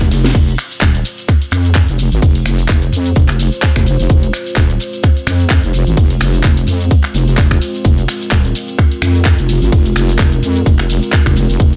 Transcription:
0.01 kick, closed hi-hat, shaker
0.11 F1, snare, closed hi-hat, open hi-hat, ride, shaker
0.24 snare, open hi-hat, shaker
0.35 F1 G#3 C4 F4 C5, kick, closed hi-hat, crash, ride, shaker
0.48 closed hi-hat, shaker
0.58 finger snap, closed hi-hat, open hi-hat, ride, shaker
0.71 open hi-hat, shaker
0.81 D#1, kick, snare, clap, closed hi-hat, ride, shaker
0.95 closed hi-hat, shaker
1.05 closed hi-hat, open hi-hat, ride, shaker
1.18 closed hi-hat, shaker
1.28 finger snap, kick, closed hi-hat, ride, shaker
1.42 closed hi-hat, shaker
1.51 F2, finger snap, closed hi-hat, open hi-hat, ride, shaker
1.65 closed hi-hat, shaker
1.75 kick, snare, clap, closed hi-hat, ride, shaker
1.88 F1, closed hi-hat, shaker
1.98 closed hi-hat, open hi-hat, ride, shaker
2.12 G#1, closed hi-hat, shaker
2.22 F1, kick, closed hi-hat, open hi-hat, ride, shaker
2.35 closed hi-hat, shaker
2.46 F1, finger snap, snare, closed hi-hat, open hi-hat, ride, shaker
2.59 open hi-hat, shaker
2.69 F1, kick, snare, clap, closed hi-hat, ride, shaker
2.82 closed hi-hat, shaker
2.92 F2, closed hi-hat, open hi-hat, ride, shaker
3.06 closed hi-hat, shaker
3.16 F1, kick, closed hi-hat, ride, shaker
3.28 finger snap, clap, closed hi-hat, shaker
3.39 closed hi-hat, open hi-hat, ride, shaker
3.53 closed hi-hat, shaker
3.62 kick, snare, clap, closed hi-hat, ride, shaker
3.76 F1, finger snap, kick, snare, closed hi-hat, shaker
3.86 closed hi-hat, open hi-hat, ride, shaker
3.99 F1, open hi-hat, shaker
4.09 F1, kick, closed hi-hat, ride, shaker
4.23 closed hi-hat, shaker
4.33 finger snap, closed hi-hat, open hi-hat, ride, shaker
4.46 open hi-hat, shaker
4.56 D#1, kick, snare, clap, closed hi-hat, ride, shaker
4.70 closed hi-hat, shaker
4.80 closed hi-hat, open hi-hat, ride, shaker
4.93 closed hi-hat, shaker
5.03 finger snap, kick, closed hi-hat, ride, shaker
5.17 closed hi-hat, shaker
5.27 F2, finger snap, closed hi-hat, open hi-hat, ride, shaker
5.40 closed hi-hat, shaker
5.50 kick, snare, clap, closed hi-hat, ride, shaker
5.64 F1, closed hi-hat, shaker
5.73 closed hi-hat, open hi-hat, ride, shaker
5.87 G#1, closed hi-hat, shaker
5.97 F1, kick, closed hi-hat, open hi-hat, ride, shaker
6.10 closed hi-hat, shaker
6.20 F1, finger snap, snare, closed hi-hat, open hi-hat, ride, shaker
6.34 open hi-hat, shaker
6.44 F1, kick, snare, clap, closed hi-hat, ride, shaker
6.57 closed hi-hat, shaker
6.67 F2, closed hi-hat, open hi-hat, ride, shaker
6.81 closed hi-hat, shaker
6.91 kick, closed hi-hat, ride, shaker
7.03 finger snap, clap, closed hi-hat, shaker
7.14 F1, closed hi-hat, open hi-hat, ride, shaker
7.28 closed hi-hat, shaker
7.37 kick, snare, clap, closed hi-hat, ride, shaker
7.51 finger snap, kick, snare, closed hi-hat, shaker
7.61 closed hi-hat, open hi-hat, ride, shaker
7.75 open hi-hat, shaker
7.84 F1 A#4, kick, closed hi-hat, ride, shaker
7.98 closed hi-hat, shaker
8.08 finger snap, closed hi-hat, open hi-hat, ride, shaker
8.21 open hi-hat, shaker
8.31 D#1, kick, snare, clap, closed hi-hat, ride, shaker
8.45 closed hi-hat, shaker
8.55 closed hi-hat, open hi-hat, ride, shaker
8.68 closed hi-hat, shaker
8.78 finger snap, kick, closed hi-hat, ride, shaker
8.92 closed hi-hat, shaker
9.02 F2, finger snap, closed hi-hat, open hi-hat, ride, shaker
9.15 closed hi-hat, shaker
9.25 kick, snare, clap, closed hi-hat, ride, shaker
9.39 F1, closed hi-hat, shaker
9.49 closed hi-hat, open hi-hat, ride, shaker
9.62 G#1, closed hi-hat, shaker
9.72 F1, kick, closed hi-hat, open hi-hat, ride, shaker
9.86 closed hi-hat, shaker
9.96 F1, finger snap, snare, closed hi-hat, open hi-hat, ride, shaker
10.09 open hi-hat, shaker
10.19 F1, kick, snare, clap, closed hi-hat, ride, shaker
10.32 closed hi-hat, shaker
10.43 F2, closed hi-hat, open hi-hat, ride, shaker
10.56 closed hi-hat, shaker
10.66 F1, kick, closed hi-hat, ride, shaker
10.79 finger snap, clap, closed hi-hat, shaker
10.89 closed hi-hat, open hi-hat, ride, shaker
11.03 closed hi-hat, shaker
11.13 kick, snare, clap, closed hi-hat, ride, shaker
11.25 F1, finger snap, kick, snare, closed hi-hat, shaker
11.36 closed hi-hat, open hi-hat, ride, shaker
11.49 F1, open hi-hat, shaker
11.60 F1, kick, closed hi-hat, ride, shaker
11.73 closed hi-hat

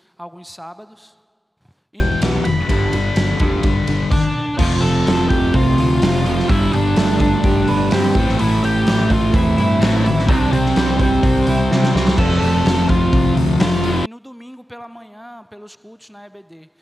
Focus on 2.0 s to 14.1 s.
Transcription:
Already playing: E2 B2 E3 G5
2.00 E1 E3 G3
2.21 B1 E3 G3 B3, snare, ride
2.45 F1 E3 B5, ride
2.68 G1 G2 D3 G3, kick, ride
2.93 G1 G2 D3, ride
3.16 G1 G2 D3, snare, ride
3.39 F1 G2 D3 G3, kick, ride
3.44 G2
3.63 G1 G2 D3, kick, ride
3.87 G1 G2 D3, ride
4.11 D4 D5, kick, crash
4.58 F1 F2 C3 F3 F4 F5, kick, crash
4.62 F3
4.81 F1 A4 A5, open hi-hat
5.07 F1 F3, snare, open hi-hat
5.29 F1 A3 G4 G5, kick, open hi-hat
5.54 C2 C4 F4 F5, kick, open hi-hat
5.78 D2 F4, open hi-hat
6.02 F1 C4, snare, open hi-hat
6.24 F2 C3 F3, open hi-hat
6.40 snare
6.49 G1 G2 D3 G3 E4 E5, kick, open hi-hat
6.72 G1 D4 D5, open hi-hat
6.96 G1 A3, snare, open hi-hat
7.20 D4 D5, kick, open hi-hat
7.44 G1 G4, kick, open hi-hat
7.68 G1 B4, open hi-hat
7.91 G2 C4 G4 C5, snare, open hi-hat
8.15 A1 A2 E3 A3, kick, open hi-hat
8.29 snare
8.39 A1 A2 E4 E5, open hi-hat
8.64 A1 G4 G5, open hi-hat
8.87 A1 E3, snare, open hi-hat
9.10 A1 A3 F4 F5, kick, open hi-hat
9.34 E2 C4 E4 E5, kick, open hi-hat
9.57 G2 E4, open hi-hat
9.80 A1 A2 E3 A3 C4, snare, open hi-hat
10.04 E3, open hi-hat
10.19 snare
10.26 C2 C3 G3 C4, kick, open hi-hat
10.31 D4 D5
10.52 C2 C4 C5, open hi-hat
10.66 snare
10.76 C2 E3, snare, open hi-hat
10.99 G3 C4 C5, kick, open hi-hat
11.23 C2 C4, kick, open hi-hat
11.47 C2 E4, open hi-hat
11.71 C3 C4, snare
11.83 snare
11.92 C2 C3 E3 G3 C4, snare
12.08 snare
12.17 F1 F2 C3 F3 A4 A5, kick, crash
12.42 F1, open hi-hat
12.65 F1, snare, open hi-hat
12.89 F1 F4 F5, kick, open hi-hat
13.13 C2, kick, open hi-hat
13.36 D2, open hi-hat
13.60 F1 F4 F5, snare, open hi-hat
13.83 F2 C3 F3, open hi-hat

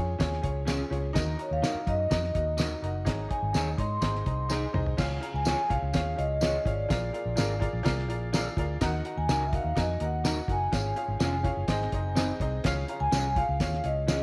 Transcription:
Already playing: F2 C#4 F4 G#4 C#5 G#5
0.19 D#2 C#4 F4 G#4 C#5, kick, snare, closed hi-hat, tambourine
0.33 snare
0.42 C#2 C#4 F4 G#4 C#5, kick, closed hi-hat
0.65 C#4 F4 G#4 C#5, snare, closed hi-hat, tambourine
0.90 C#2 C#4 F4 G#4 C#5, closed hi-hat
1.13 D#2 D#3 D#4 F#4 A#4 D#5, kick, snare, closed hi-hat, tambourine
1.37 D#4 F#4 A#4 D#5, closed hi-hat
1.42 C#5
1.51 D#2 F5
1.62 D#4 F#4 A#4 D#5, snare, closed hi-hat, tambourine
1.74 muted fingered electric bass stroke
1.86 F#2 D#4 F#4 A#4 D#5, kick, closed hi-hat
2.10 F2 D#4 F#4 A#4 D#5, kick, snare, closed hi-hat, tambourine
2.24 snare
2.34 D#2 D#4 F#4 A#4 D#5, kick, closed hi-hat
2.57 D#4 F#4 A#4 D#5, snare, closed hi-hat, tambourine
2.82 F#1 D#4 F#4 A#4 D#5 F#5, closed hi-hat
3.05 G#1 G#2 D#4 G#4 C#5 D#5 A#5, kick, snare, closed hi-hat, tambourine
3.28 D#4 G#4 C#5 D#5 G#5, kick, closed hi-hat
3.42 G#1
3.53 D#2 D#4 G#4 C#5 D#5 A#5, snare, closed hi-hat, tambourine
3.78 G#2 D#4 G#4 C#5 D#5 C6, kick, closed hi-hat
4.01 G#1 G#2 D#4 G#4 C5 D#5, kick, snare, closed hi-hat, tambourine
4.15 snare
4.25 C2 D#4 G#4 C5 D#5, kick, closed hi-hat
4.49 D#4 G#4 C5 D#5, snare, tambourine
4.73 C2 D#4 G#4 C5 D#5, mid tom
4.86 floor tom
4.97 C#2 C#3 C#4 F4 G#4 C#5 F5, kick, snare, crash, tambourine
5.20 C#4 F4 G#4 C#5 F5 A#5, closed hi-hat
5.34 C#2 G#5
5.45 C#4 F4 G#4 C#5 F5, snare, closed hi-hat, tambourine
5.69 C2 C#4 F4 G#4 C#5 F5, kick, closed hi-hat
5.82 C#2
5.93 D#2 C#4 F4 G#4 C#5 F5, kick, snare, closed hi-hat, tambourine
6.16 C#2 C#4 F4 G#4 C#5 D#5 F5, closed hi-hat
6.41 C#4 F4 G#4 C#5 F5, snare, closed hi-hat, tambourine
6.65 G#1 C#4 F4 G#4 C#5 D5 F5, kick, closed hi-hat
6.89 A#1 A#2 F4 G#4 A#4 D5 F5, kick, snare, closed hi-hat, tambourine
7.13 F4 G#4 A#4 D5 F5, closed hi-hat
7.25 A#1
7.36 G#1 D4 F4 G#4 A#4 D5 F5, snare, closed hi-hat, tambourine
7.40 A#4
7.59 F4 G#4 A#4 D5 F5, kick, closed hi-hat
7.73 A#1
7.83 C2 F4 G#4 A#4 D5 F5, kick, snare, closed hi-hat, tambourine
7.99 snare
8.08 A#1 F4 G#4 A#4 D5 F5, closed hi-hat
8.33 D4 F4 G#4 A#4 D5 F5, snare, closed hi-hat, tambourine
8.57 D2 F4 G#4 A#4 D5 F5, kick, closed hi-hat
8.81 D#2 D#3 D#4 F#4 A#4 D#5 F#5, kick, snare, closed hi-hat, tambourine
9.04 D#4 F#4 A#4 D#5 F#5 A#5, closed hi-hat
9.17 D#2 G#5
9.29 C#2 D#4 F#4 A#4 D#5 G#5, snare, closed hi-hat, tambourine
9.46 E5
9.52 D#4 F#4 A#4 D#5 F5 F#5, kick, closed hi-hat
9.64 D#2
9.75 F2 D#4 F#4 A#4 D#5 G#5, kick, snare, closed hi-hat, tambourine
10.00 D#2 D#4 F#4 A#4 D#5 F#5, closed hi-hat
10.05 F#5
10.24 D#4 F#4 A#4 D#5 F#5, snare, closed hi-hat, tambourine
10.48 F#1 D#4 F#4 A#4 D#5 F#5 G#5, kick, closed hi-hat
10.72 G#1 G#2 C#4 F4 G#4 C#5 F5, kick, snare, closed hi-hat, tambourine
10.96 C#4 F4 G#4 C#5 F5, closed hi-hat
11.08 G#1
11.20 F1 C#4 F4 G#4 C#5 F5, snare, closed hi-hat, tambourine
11.43 C#4 F4 G#4 C#5 F5, kick, closed hi-hat
11.57 F#1
11.68 G#1 G#2 C4 D#4 G#4 C5 D#5, kick, snare, closed hi-hat, tambourine
11.81 snare
11.92 F#1 C4 D#4 G#4 C5 D#5, kick, closed hi-hat
12.15 C4 D#4 G#4 C5 D#5, snare, closed hi-hat, tambourine
12.40 C2 C4 D#4 G#4 C5 D#5, kick, closed hi-hat
12.64 C#2 C#3 C#4 F4 G#4 C#5 F5, kick, snare, closed hi-hat, tambourine
12.88 C#4 F4 G#4 C#5 F5 A#5, closed hi-hat
13.00 C#2 G#5
13.12 C2 C#4 F4 G#4 C#5 F5, snare, closed hi-hat, tambourine
13.36 C#4 F4 G#4 C#5 F5, kick, closed hi-hat
13.49 C#2
13.60 D#2 C#4 F4 G#4 C#5 F5, kick, snare, closed hi-hat, tambourine
13.73 snare
13.83 C#2 C#4 F4 G#4 C#5 D#5 F5, closed hi-hat
14.07 C#4 F4 G#4 C#5 F5, snare, closed hi-hat, tambourine

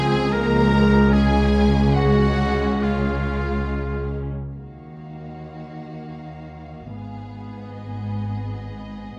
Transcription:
Already playing: C#2 F3 G#3 C4 G#4 G#5
0.32 F3 A#3 A#4 A#5
0.72 G#3
1.11 G#3 C#4 G#4 G#5
1.95 G#3 C#4 F#4 F#5
2.83 F4 F5
4.53 D#2 D#3 A#3 F#4 F5
6.90 G#1 G#2 B3 G#4
7.67 D#5

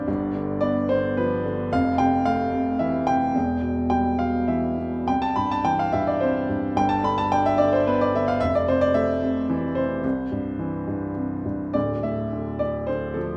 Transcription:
Already playing: G2 D5
0.08 G1 G2
0.35 D3
0.61 B3 D5
0.89 D3 C5
1.17 F3 B4
1.45 D3
1.72 F1 F2 F5
1.98 C3 G5
2.25 A3 F5
2.52 C3
2.79 E3 E5
3.07 C3 G5
3.34 E1 E2
3.62 B2
3.90 G3 G5
4.18 B2 F5
4.48 E3 E5
4.78 B2
5.07 C2 G5
5.22 A5
5.36 G2 B5
5.51 A5
5.65 E3 G5
5.79 F5
5.92 G2 E5
6.07 D5
6.20 C3 C5
6.49 G2
6.76 G1 G2 G5
6.89 A5
7.04 D3 B5
7.18 A5
7.32 D4 G5
7.46 E5
7.58 D3 D5
7.73 C5
7.87 B3 B4
8.01 D5
8.14 D3 E5
8.28 F5
8.41 F1 F2 E5
8.55 D5
8.68 C3 C5
8.81 D5
8.94 A3 E5
9.23 C3
9.50 E3
9.75 C3 C5
10.04 C2
10.32 G2
10.59 E3
10.88 G2
11.16 C3
11.45 G2
11.74 D1 D2 D5
12.03 A2 E5
12.33 D3
12.59 A2 D5
12.87 D3 C5
13.14 F3 A4

